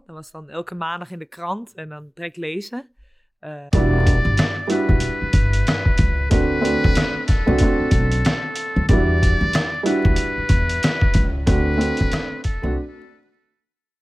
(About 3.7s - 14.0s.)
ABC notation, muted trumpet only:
X:1
M:4/4
L:1/8
Q:"Swing 16ths" 1/4=93
K:Em
V:1 name="Muted trumpet"
d3 B4- B | B3 A4- A | d3 B4- B | B3 A z4 |]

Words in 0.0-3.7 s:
Dat was dan elke maandag in de krant en dan direct lezen.